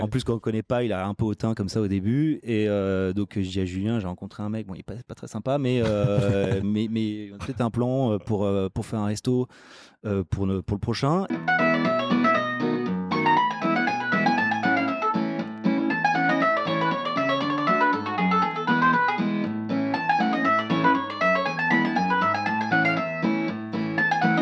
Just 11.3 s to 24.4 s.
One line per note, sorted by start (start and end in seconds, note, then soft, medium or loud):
11.33 11.82 E2 medium
11.48 11.58 F#5 medium
11.59 11.83 E3 medium
11.59 11.83 G#3 medium
11.59 11.84 B3 medium
11.59 11.84 E4 medium
11.59 11.72 E5 medium
11.74 11.85 D5 medium
11.85 12.33 B2 medium
11.85 11.98 E5 loud
11.99 12.10 C#5 medium
12.10 12.23 E3 medium
12.10 12.23 G#3 medium
12.10 12.24 B3 loud
12.10 12.23 E4 medium
12.10 12.24 D5 medium
12.24 12.36 B3 soft
12.24 12.35 E4 medium
12.24 12.35 E5 loud
12.34 12.84 B2 medium
12.34 12.82 D#5 medium
12.60 12.74 D#3 medium
12.60 12.74 A3 medium
12.60 12.74 B3 loud
12.60 12.72 F#4 medium
12.74 12.86 B3 soft
12.74 12.85 F#4 medium
12.86 13.35 F#2 medium
13.11 13.36 D#3 medium
13.11 13.36 A3 medium
13.11 13.36 B3 loud
13.11 13.36 F#4 loud
13.11 13.25 C#6 loud
13.26 13.36 A#5 loud
13.37 13.85 E2 medium
13.37 13.50 B5 loud
13.50 13.61 G#5 medium
13.61 13.75 E3 medium
13.61 13.76 G#3 medium
13.61 13.75 B3 medium
13.61 13.74 E4 loud
13.61 13.75 E5 medium
13.75 13.87 B3 soft
13.75 13.87 E4 medium
13.75 13.87 F#5 medium
13.87 14.36 B2 medium
13.87 14.01 G#5 loud
14.00 14.12 B4 medium
14.12 14.26 E3 medium
14.12 14.26 G#3 loud
14.12 14.26 B3 loud
14.12 14.25 E4 loud
14.12 14.26 E5 medium
14.26 14.38 B3 medium
14.26 14.37 E4 medium
14.26 14.37 G#5 loud
14.38 14.87 A2 medium
14.38 14.51 A5 loud
14.51 14.63 G#5 loud
14.63 14.77 E3 medium
14.63 14.77 A3 medium
14.63 14.78 C#4 medium
14.63 14.77 E4 medium
14.63 14.76 F#5 medium
14.77 14.90 C#4 soft
14.77 14.89 E4 medium
14.77 14.87 F5 medium
14.88 15.37 E2 medium
14.88 15.02 E5 medium
15.02 15.09 A4 medium
15.14 15.38 E3 medium
15.14 15.39 A3 medium
15.14 15.39 C#4 medium
15.14 15.39 E4 medium
15.39 15.88 A2 medium
15.64 15.78 E3 medium
15.64 15.78 A3 medium
15.64 15.78 C#4 medium
15.64 15.76 E4 loud
15.77 15.90 C#4 medium
15.77 15.89 E4 medium
15.90 16.38 E2 medium
15.90 16.04 A5 medium
16.04 16.14 G#5 loud
16.14 16.28 E3 medium
16.14 16.28 A3 medium
16.14 16.29 C#4 loud
16.14 16.27 E4 loud
16.14 16.29 F#5 medium
16.29 16.41 C#4 soft
16.29 16.40 E4 medium
16.29 16.40 D#5 loud
16.40 16.89 A2 medium
16.40 16.55 E5 medium
16.57 16.67 D5 medium
16.65 16.90 E3 medium
16.65 16.90 A3 medium
16.65 16.91 C#4 medium
16.65 16.91 E4 medium
16.65 16.80 C#5 medium
16.81 16.91 B4 medium
16.91 17.15 B2 medium
16.91 17.05 C#5 medium
17.05 17.16 D5 medium
17.16 17.40 C#3 medium
17.16 17.30 E5 loud
17.29 17.40 C#5 medium
17.40 17.66 D3 medium
17.40 17.49 D5 loud
17.50 17.57 C#5 medium
17.58 17.66 D5 medium
17.67 17.91 D3 medium
17.67 17.91 A3 medium
17.67 17.92 D4 medium
17.67 17.92 F#4 medium
17.67 17.80 E5 loud
17.81 17.92 B4 medium
17.93 18.16 G#2 medium
17.93 18.06 A4 medium
18.06 18.17 F#4 medium
18.18 18.42 F#2 medium
18.18 18.31 G#4 medium
18.31 18.42 A4 loud
18.42 18.91 E2 medium
18.42 18.56 G#4 medium
18.56 18.67 A4 medium
18.67 18.92 E3 medium
18.67 18.92 G#3 medium
18.67 18.92 B3 loud
18.67 18.93 E4 loud
18.67 18.81 B4 medium
18.82 18.93 C5 loud
18.93 19.41 B2 medium
18.93 19.07 B4 medium
19.08 19.15 G#4 medium
19.18 19.42 E3 medium
19.18 19.42 G#3 medium
19.18 19.43 B3 medium
19.18 19.43 E4 loud
19.44 19.92 A2 medium
19.69 19.93 E3 medium
19.69 19.94 A3 medium
19.69 19.94 C#4 medium
19.69 19.94 E4 medium
19.94 20.43 E2 medium
19.94 20.07 A5 medium
20.09 20.20 G#5 loud
20.18 20.32 E3 medium
20.18 20.33 A3 medium
20.18 20.33 C#4 loud
20.18 20.33 E4 loud
20.18 20.33 F#5 medium
20.33 20.45 C#4 soft
20.33 20.45 E4 medium
20.33 20.44 D#5 loud
20.44 20.93 A2 medium
20.44 20.58 E5 loud
20.59 20.70 D5 medium
20.69 20.83 E3 medium
20.69 20.83 A3 medium
20.69 20.84 C#4 medium
20.69 20.82 E4 loud
20.69 20.83 C#5 medium
20.84 20.96 C#4 soft
20.84 20.95 E4 medium
20.84 20.94 B4 medium
20.94 21.19 G#2 medium
20.94 21.08 C#5 medium
21.10 21.20 D5 medium
21.21 21.45 F#2 medium
21.21 21.34 E5 loud
21.35 21.46 C#5 medium
21.46 21.94 E2 medium
21.46 21.58 G#5 medium
21.59 21.70 A5 medium
21.70 21.84 E3 medium
21.70 21.84 G#3 medium
21.70 21.85 B3 medium
21.70 21.83 E4 loud
21.70 21.84 B5 loud
21.84 21.96 B3 soft
21.84 21.96 E4 medium
21.84 21.96 A5 loud
21.95 22.20 F#2 medium
21.95 22.10 G#5 medium
22.10 22.21 B4 medium
22.21 22.45 G#2 medium
22.21 22.34 E5 medium
22.34 22.46 G#5 loud
22.46 22.95 A2 medium
22.46 22.60 A5 loud
22.61 22.71 G#5 medium
22.71 22.95 E3 medium
22.71 22.96 A3 medium
22.71 22.96 C#4 medium
22.71 22.96 E4 loud
22.71 22.84 F#5 medium
22.85 22.96 F5 medium
22.97 23.45 E2 medium
22.97 23.20 E5 medium
23.22 23.46 E3 medium
23.22 23.47 A3 loud
23.22 23.47 C#4 loud
23.22 23.47 E4 loud
23.48 23.96 A2 medium
23.73 23.97 E3 medium
23.73 23.97 A3 medium
23.73 23.97 C#4 medium
23.73 23.98 E4 medium
23.98 24.42 E2 medium
23.98 24.11 A5 medium
24.11 24.21 G#5 loud
24.21 24.36 E3 loud
24.21 24.37 A3 medium
24.21 24.37 C#4 loud
24.21 24.36 E4 loud
24.21 24.36 F#5 medium
24.37 24.42 C#4 soft
24.37 24.42 E4 medium
24.37 24.42 D#5 loud